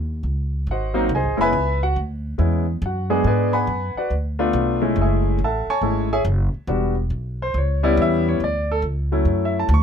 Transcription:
Already playing: D#2
0.23 C#2
0.67 G#1
0.71 F#4 C5 D#5 F#5
0.94 F#3 A#3 C4 D#4
1.09 C2
1.15 G#4 C5 D#5 G#5
1.23 G#1
1.37 F#1 G#3 B3 C#4 E4 G#5 B5
1.41 B4 E5
1.53 C#2
1.83 F#4 F#5
1.96 D2
2.38 E2 G#3 B3 C#4 E4
2.82 F#2 F#5
2.86 F#4
3.10 G#3 B3 D4 G#4
3.24 G#2 G#4 B4 D5 G#5
3.53 B4 F#5 G#5 B5
3.67 F#2
3.96 F#4 B4 D5 F#5, muted upright bass stroke
4.10 D2
4.39 A3 B3 D4 F4
4.53 B1
4.82 G#3 A3 C#4 E4
4.96 F#1
5.01 G#4 C#5 E5 G#5
5.39 A1
5.44 A4 E5 F#5 A5
5.67 C#5 G#5 A5 C#6, muted upright bass stroke
5.81 G#1 G#3 A3 C#4 E4
6.13 G#4 C#5 E5 G#5
6.25 F#1
6.54 muted upright bass stroke
6.67 E1 G3 B3 D4 F#4
7.10 B1
7.42 C5
7.54 C#2 C#5
7.83 G3 B3 C#4 E4 D5
7.97 E2
8.02 E5
8.29 C#5
8.40 D2 D5
8.72 A4
8.82 C#2
9.12 F#3 A3 C#4 E4
9.25 F#2
9.45 E5
9.59 A5
9.69 D2
9.74 C#6

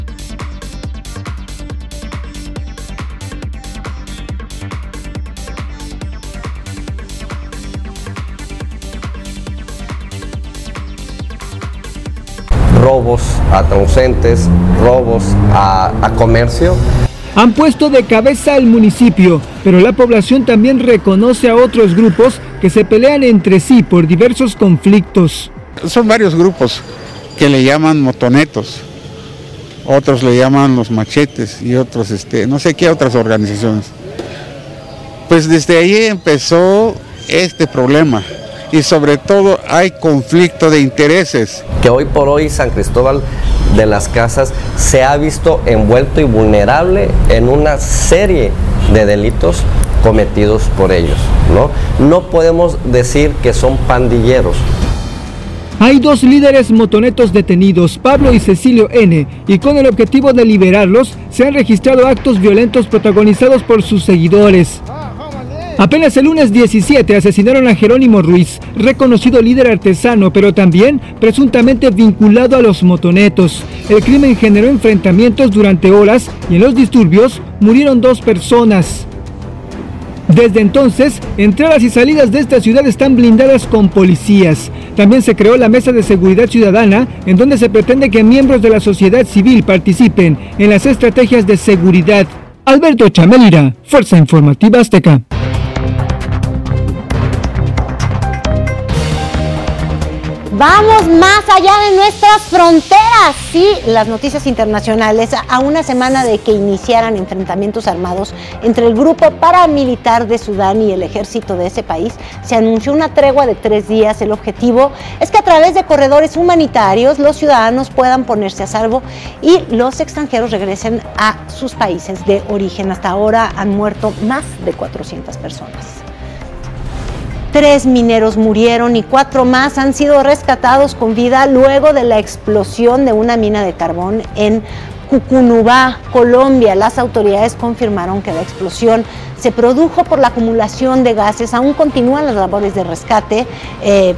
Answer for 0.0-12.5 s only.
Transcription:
Already playing: G3 D4, impact
0.08 G1 A3 D4, cross-stick, closed hi-hat
0.19 G1, open hi-hat
0.29 G1 A3, closed hi-hat
0.40 G3 D4, kick, cross-stick, clap, closed hi-hat
0.51 G1 G3
0.62 G1 G3 C4, cross-stick, open hi-hat
0.73 G1 G3, closed hi-hat
0.83 G3, kick, closed hi-hat
0.94 G1 A3, cross-stick
1.05 G1 A#3, open hi-hat
1.16 G2 G3, cross-stick, closed hi-hat
1.27 kick, clap, closed hi-hat
1.37 G1 G3, closed hi-hat
1.48 G1 D4, cross-stick, open hi-hat
1.59 G1 G3 D4, closed hi-hat
1.70 G3, kick, cross-stick, closed hi-hat
1.81 A1 A3, closed hi-hat
1.91 A1 D4, open hi-hat
2.02 A1 A3, cross-stick, closed hi-hat
2.13 G3, kick, clap, closed hi-hat
2.24 G1 G3 D4, cross-stick
2.34 G1 G3, open hi-hat
2.45 G1 G3, closed hi-hat
2.56 G3 C4, kick, cross-stick, closed hi-hat
2.67 G1 A3
2.78 G1, cross-stick, open hi-hat
2.88 G1 G3 A3, closed hi-hat
2.99 kick, clap, closed hi-hat
3.10 G1 G3, cross-stick, closed hi-hat
3.21 G2 C4 D4, open hi-hat
3.32 G1 G3, cross-stick, closed hi-hat
3.42 G3, kick, closed hi-hat
3.53 G1 A3 C4, closed hi-hat
3.64 G1, cross-stick, open hi-hat
3.75 G1 A3, closed hi-hat
3.86 G3 C4, kick, cross-stick, clap, closed hi-hat
3.96 G1 G3
4.07 G1 G3 A#3, open hi-hat
4.18 G1 G3, cross-stick, closed hi-hat
4.29 G3, kick, closed hi-hat
4.40 G1 A3, cross-stick
4.50 G1 A3, open hi-hat
4.61 G2 G3, closed hi-hat
4.72 kick, cross-stick, clap, closed hi-hat
4.83 G1 G3, closed hi-hat
4.93 G1 D4, cross-stick, open hi-hat
5.04 G1 G3 D4, closed hi-hat
5.15 G3, kick, closed hi-hat
5.26 A1 A3, cross-stick, closed hi-hat
5.37 A1 C4, open hi-hat
5.47 A1 G3, cross-stick, closed hi-hat
5.58 A3, kick, clap, closed hi-hat
5.69 G1 A3 D4
5.80 G1, cross-stick, open hi-hat
5.91 G1 A3, closed hi-hat
6.01 G3 D4 G4, kick, closed hi-hat
6.12 G1 A3
6.23 G1, cross-stick, open hi-hat, ride
6.34 G1 G3 A#3, closed hi-hat
6.45 kick, cross-stick, clap, closed hi-hat
6.55 G1 G3, closed hi-hat
6.66 G2 D4, open hi-hat, ride
6.77 G1 G3, cross-stick, closed hi-hat
6.88 G3, kick, closed hi-hat
6.98 G1 A3 D4, cross-stick, closed hi-hat
7.09 G1, open hi-hat, ride
7.20 G1 A3, closed hi-hat
7.31 G3, kick, cross-stick, clap, closed hi-hat
7.42 G1 G3
7.52 G1 G3 C4, cross-stick, open hi-hat, ride
7.63 G1 G3, closed hi-hat
7.74 G3, kick, closed hi-hat
7.85 G1 A3, cross-stick
7.96 G1 A#3, open hi-hat, ride
8.06 G2 G3, cross-stick, closed hi-hat
8.17 kick, clap, closed hi-hat
8.28 G1 G3, closed hi-hat
8.39 G1 D4, cross-stick, open hi-hat, ride
8.50 G1 G3 D4, closed hi-hat
8.60 G3, kick, cross-stick, closed hi-hat
8.71 A1 A3, closed hi-hat
8.82 A1 D4, open hi-hat, ride
8.93 A1 A3, cross-stick, closed hi-hat
9.04 G3, kick, clap, closed hi-hat
9.14 G1 G3 D4, cross-stick
9.25 G1 G3, open hi-hat, ride
9.36 G1 G3, closed hi-hat
9.47 G3 D4, kick, cross-stick, closed hi-hat
9.57 G1 A3
9.68 G1, cross-stick, open hi-hat, ride
9.79 G1 G3 A#3, closed hi-hat
9.90 kick, clap, closed hi-hat
10.01 G1 G3, cross-stick, closed hi-hat
10.11 G2 D4, open hi-hat, ride
10.22 G1 G3, cross-stick, closed hi-hat
10.33 G3, kick, closed hi-hat
10.44 G1 A3 D4, closed hi-hat
10.55 G1, cross-stick, open hi-hat, ride
10.65 G1 A3, closed hi-hat
10.76 G3 D4, kick, cross-stick, clap, closed hi-hat
10.87 G1 G3
10.98 G1 G3 C4, open hi-hat, ride
11.09 G1 G3, cross-stick, closed hi-hat
11.19 G3, kick, closed hi-hat
11.30 G1 A3, cross-stick, closed hi-hat
11.41 G1 A#3, clap, open hi-hat, ride
11.52 G2 G3, closed hi-hat
11.62 kick, cross-stick, clap, closed hi-hat
11.73 G1 G3, closed hi-hat
11.84 G1 D4, cross-stick, open hi-hat, ride
11.95 G1 G3 D4, closed hi-hat
12.06 G3, kick, closed hi-hat
12.16 D1 A3, cross-stick, closed hi-hat
12.27 D1 G4, open hi-hat, ride
12.38 D1 G3, cross-stick, closed hi-hat

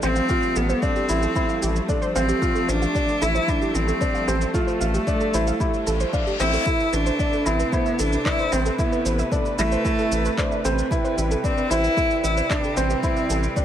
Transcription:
Already playing: F3 G3 A3
0.02 A1 C4 C5, shaker
0.16 F5, shaker
0.29 F4 G4, kick, shaker
0.43 shaker
0.56 A1 B3 A4, shaker
0.69 C5, shaker
0.82 C4 D4 F5, kick, shaker
0.96 G4, shaker
1.09 A1 E4, shaker
1.22 A4, shaker
1.35 E4 C5, kick, shaker
1.49 F5, shaker
1.62 A1 G4, shaker
1.76 shaker
1.89 D4 A4, kick, shaker
2.02 C5, shaker
2.15 A1 C4 F5, shaker
2.29 G4, shaker
2.42 F4, kick, shaker
2.55 A4, shaker
2.68 A1 D4 C5, shaker
2.82 F5, shaker
2.95 D4 G4, kick, shaker
3.09 shaker
3.21 A1 E4 A4, shaker
3.35 C5, shaker
3.48 D4 E4 F5, kick, shaker
3.62 G4, shaker
3.75 A1 C4, shaker
3.88 A4, shaker
4.01 D4 C5, kick, shaker
4.14 F5, shaker
4.28 A1 C4 G4, shaker
4.41 shaker
4.54 A3 F4 A4, kick, shaker
4.67 C5, shaker
4.81 A1 F5, shaker
4.94 G4, shaker
5.07 D4, kick, shaker
5.21 A4, shaker
5.34 A1 E4 C5, shaker
5.47 F5, shaker
5.60 E4 G4, kick, reverse cymbal, shaker
5.74 shaker
5.87 A1 A4, shaker
6.00 C5, shaker
6.13 D4 F5, kick, shaker
6.27 G4, shaker
6.40 A1 C4 E4, shaker
6.53 A4, shaker
6.66 C3 E4 A4 B4, kick, shaker
6.80 shaker
6.93 A1 D4 B4, shaker
7.06 C5, shaker
7.19 D4 E5, kick, shaker
7.33 A4, shaker
7.46 A1 C4 E4, shaker
7.59 B4, shaker
7.72 B3 E4 C5, kick, shaker
7.86 E5, shaker
7.99 A1 D4 A4, shaker
8.13 shaker
8.26 D4 E4 B4, kick, clap, shaker
8.39 C5, shaker
8.52 A1 C4 E5, shaker
8.66 A4, shaker
8.79 B3 E4, kick, shaker
8.92 B4, shaker
9.05 A1 C5, shaker
9.19 E5, shaker
9.32 D4 A4, kick, shaker
9.45 shaker
9.58 A1 A3 E4 B4, shaker
9.72 C5, shaker
9.85 E4 E5, kick, shaker
9.99 A4, shaker
10.12 A1, shaker
10.25 B4, shaker
10.38 D4 C5, kick, clap, shaker
10.52 E5, shaker
10.65 A1 C4 A4, shaker
10.79 shaker
10.91 G3 E4 B4, kick, shaker
11.04 C5, shaker
11.18 A1 E5, shaker
11.31 A4, shaker
11.44 C4 D4, kick, shaker
11.58 B4, shaker
11.70 A1 E4 C5, shaker
11.84 E5, shaker
11.97 E4 A4, kick, shaker
12.11 shaker
12.24 A1 E4 B4, shaker
12.37 C5, shaker
12.50 D4 E5, kick, clap, shaker
12.64 A4, shaker
12.77 A1 C4, shaker
12.90 B4, shaker
13.03 E4 C5, kick, shaker
13.17 E5, shaker
13.30 A1 A4, shaker
13.43 shaker
13.56 D4 B4, kick, shaker

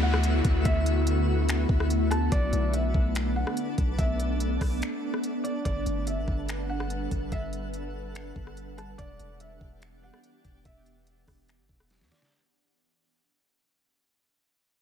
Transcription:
Already playing: D2 D3 A3 B3 E4 F#4 E5, downlifter
0.03 F#5
0.14 cross-stick
0.23 closed hi-hat
0.45 D2, kick, closed hi-hat
0.65 D2 E5, kick, closed hi-hat
0.86 closed hi-hat
1.07 closed hi-hat
1.49 finger snap, closed hi-hat
1.69 D2, kick
1.80 cross-stick
1.90 closed hi-hat
2.11 A5, cross-stick, closed hi-hat
2.32 B1 D4 A4 D5, kick, closed hi-hat
2.53 B1, closed hi-hat
2.73 E5, closed hi-hat
2.94 B1, kick
3.15 finger snap, closed hi-hat
3.36 F#5
3.47 cross-stick
3.57 closed hi-hat
3.78 B1, kick, closed hi-hat
3.98 B1 E5, kick, closed hi-hat
4.20 closed hi-hat
4.40 closed hi-hat
4.61 B1, kick, cross-stick, open hi-hat
4.82 finger snap, closed hi-hat
5.14 cross-stick
5.24 closed hi-hat
5.44 D5, closed hi-hat
5.65 G1 G3 B3 A4 B4 D5 F#5, kick, closed hi-hat
5.86 G1, closed hi-hat
6.07 E5, closed hi-hat
6.17 A1
6.28 G1, kick
6.49 finger snap, closed hi-hat
6.70 F#5
6.80 cross-stick
6.90 closed hi-hat
7.11 G1, kick, closed hi-hat
7.32 G1 E5, kick, closed hi-hat
7.53 closed hi-hat
7.74 closed hi-hat
8.15 finger snap, closed hi-hat
8.36 G1, kick
8.47 cross-stick
8.57 closed hi-hat
8.78 A5, cross-stick, closed hi-hat
8.98 E1 E3 B3 D4 G4 D5, kick, closed hi-hat
9.19 E1, closed hi-hat
9.40 E5, closed hi-hat
9.61 E1, kick
9.82 finger snap, closed hi-hat
10.03 F#5
10.14 cross-stick
10.24 closed hi-hat
10.45 E1, kick, closed hi-hat
10.65 E1 E5, kick, closed hi-hat
10.86 closed hi-hat
11.07 closed hi-hat
11.27 E1, kick, cross-stick, open hi-hat
11.48 finger snap, closed hi-hat
11.59 G1
11.69 E1, kick
11.80 cross-stick
11.90 snare, closed hi-hat
12.01 E2, snare
12.11 D5, snare, closed hi-hat
12.22 snare

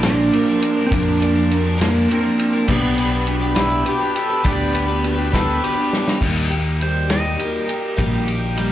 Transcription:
Already playing: A#1 A#2 F3 A#3 D4 F4 A#4
0.03 A#2 D3 F3 A#3 D4 F4 A#4, snare, ride
0.32 F3 A#3 D4 F4 A#4, ride
0.49 F3 A#3 D4 A#4
0.61 A#3 D4 F4 A#4, ride
0.77 F3 A#3 D4 A#4
0.86 C4
0.91 F2 A#2 D3 F3 A#3 D4 F4 A#4, kick, ride
1.20 F3 A#3 D4 F4 A#4, ride
1.35 F3 A#3 D4 A#4
1.51 A#3 D4 F4 A#4, ride
1.64 F3 A#3 D4 A#4
1.77 A#2 D3 F3 A#3 D4 A#4
1.81 A#3 F4, snare, ride
2.08 F3 A#3 D4 F4 A#4, ride
2.13 C4
2.21 F3 A#3 D4 A#4
2.38 A#3 C4 D4 F4 A#4, ride
2.53 F3 A#3 D4 A#4
2.67 B1 B3 D4 G4 B4, kick, crash
2.95 B3 D4 G4 B4, ride
3.10 D4 G4 B4
3.27 B3 D4 G4 B4, ride
3.39 D4 G4 B4
3.55 B3 D4 G4 B4, snare, ride
3.60 D4 E4
3.84 B3 D4 G4 B4, ride
3.89 G4
3.99 D4 G4 B4
4.15 D4 G4 B4, ride
4.19 A4
4.29 D4 G4 B4
4.43 D2 B3 D4 G4 B4 D5, kick, ride
4.73 B3 D4 G4 B4, ride
4.87 D4 G4 B4
5.04 B3 D4 G4 B4, ride
5.15 D4 G4 B4
5.32 B3 D4 G4 A4 B4, kick, snare, ride
5.38 D4
5.62 B3 D4 G4 B4, ride
5.75 D4 G4 B4
5.93 D4 G4 B4, snare
6.06 D4 G4 B4, snare
6.20 D#2 D#3 G3 A#3 D#4 G4 A#4, kick, crash
6.50 A#3 D#4 G4, ride
6.79 G3 A#3 D#4 G4 C5, ride
7.08 D#3 G3 A#3 D#4 G4 D#5, snare, ride
7.36 G3 A#3 D#4 G4 A#4, ride
7.67 A#3 D#4 G4, ride
7.97 A#1 D#3 G3 A#3 D#4 G4, kick, ride
8.26 A#3 D#4 G4, ride
8.56 G3 A#3 D#4 G4, ride

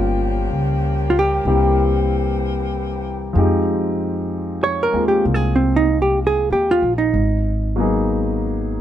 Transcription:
Already playing: G1 F3 G3 A#3 C#4 F4 G4 G5
0.50 C#2
1.10 F4
1.19 G4
1.45 C2 E3 G3 A#3 C4 E4 G4
3.33 F2 F3 G#3 C4 D#4
3.38 G4
4.64 C#5
4.83 A#4
4.92 D#2 G#3 A#3 C4 F4
5.08 G4
5.25 C2
5.34 G#4
5.56 C4
5.76 D#4
6.02 G4
6.27 G#4
6.50 D#2 G4
6.71 F4
6.82 A#1
6.98 D#4
7.14 G#1
7.76 F#3 A#3 B3 D#4
7.80 G#4

